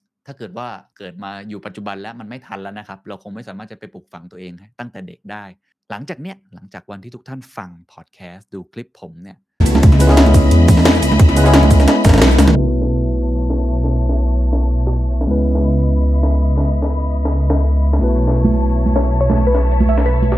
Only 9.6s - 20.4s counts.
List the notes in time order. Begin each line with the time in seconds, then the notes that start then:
Already playing: A3 B3 E4 F#4 A4 C#5 E5 A5
9.66 C#2, closed hi-hat, ride, cabasa
9.75 snare, high conga
9.83 D#5 E5 B5, kick, closed hi-hat
9.92 C#2, snare, closed hi-hat
9.99 G#3 B3 C#4 E4 B4, closed hi-hat, ride, cabasa
10.07 G#3 B3 C#4 E4, snare
10.12 G#4
10.17 snare, closed hi-hat
10.26 closed hi-hat, high conga
10.34 kick, snare, closed hi-hat, ride, cabasa
10.51 E2, closed hi-hat
10.68 E2, kick, closed hi-hat, open hi-hat, ride, high conga, cabasa
10.77 snare
10.85 snare, closed hi-hat
10.95 cabasa
11.02 C#2, closed hi-hat, ride, cabasa
11.12 snare, high conga
11.19 kick, closed hi-hat
11.29 C#2, snare, closed hi-hat
11.36 G#3 B3 C#4 E4 B4, closed hi-hat, ride, cabasa
11.44 G#3 B3 C#4 E4, snare, cabasa
11.48 G#4
11.54 snare, closed hi-hat
11.63 closed hi-hat, high conga
11.71 kick, closed hi-hat, open hi-hat, ride, cabasa
11.80 snare, cabasa
11.88 snare, closed hi-hat
12.05 G#1, kick, snare, closed hi-hat, ride, high conga, cabasa
12.09 snare, closed hi-hat
12.14 snare, closed hi-hat
12.18 snare, closed hi-hat
12.22 B1, snare, closed hi-hat
12.31 cabasa
12.39 C#2, snare, closed hi-hat, high tom, ride, cabasa
12.48 snare, closed hi-hat, mid tom, high conga
12.54 B1 A3 B3 E4 F#4 C#5 E5 A5, closed hi-hat
12.58 B4
12.73 closed hi-hat
12.82 snare
12.90 closed hi-hat
13.07 closed hi-hat
13.24 closed hi-hat
13.41 open hi-hat
13.50 snare
13.58 closed hi-hat
13.75 closed hi-hat
13.84 snare
13.92 closed hi-hat
14.01 closed hi-hat
14.09 snare, closed hi-hat
14.26 closed hi-hat
14.36 closed hi-hat
14.43 closed hi-hat
14.53 snare
14.61 closed hi-hat
14.78 closed hi-hat
14.87 snare
14.95 closed hi-hat
15.12 closed hi-hat
15.21 snare
15.27 C#2 G#3 B3 C#4 E4 D#5 E5 B5, closed hi-hat
15.31 B4
15.38 closed hi-hat
15.46 closed hi-hat
15.55 snare
15.63 closed hi-hat
15.80 closed hi-hat
15.97 closed hi-hat
16.14 open hi-hat, cabasa
16.23 snare
16.31 closed hi-hat
16.48 closed hi-hat
16.57 snare
16.65 closed hi-hat
16.74 closed hi-hat
16.82 snare, closed hi-hat
16.99 closed hi-hat
17.08 closed hi-hat
17.16 closed hi-hat
17.25 snare
17.33 closed hi-hat
17.50 snare, closed hi-hat
17.67 closed hi-hat
17.84 closed hi-hat, cabasa
17.93 snare
17.99 B1 A3 B3 E4 F#4 C#5 E5 A5, closed hi-hat
18.04 B4
18.10 closed hi-hat
18.18 closed hi-hat
18.27 snare
18.35 closed hi-hat
18.45 high conga
18.52 closed hi-hat
18.69 closed hi-hat
18.86 open hi-hat, high conga, cabasa
18.96 C#5, snare
19.04 closed hi-hat
19.21 C#5, closed hi-hat
19.30 snare, high conga
19.37 closed hi-hat
19.47 B4, closed hi-hat
19.55 snare, closed hi-hat
19.71 closed hi-hat
19.80 closed hi-hat, high conga
19.89 E5, closed hi-hat
19.98 snare
20.06 B4, closed hi-hat
20.22 closed hi-hat, high conga, cabasa
20.32 snare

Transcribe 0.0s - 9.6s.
ถ้าเกิดว่าเกิดมาอยู่ปัจจุบันแล้วมันไม่ทันแล้วนะครับ เราคงไม่สามารถจะไปปลูกฝังตัวเองตั้งแต่เด็กได้หลังจากเนี้ยหลังจากวันที่ทุกท่านฟังพอดแคสต์ดูคลิปผมเนี่ย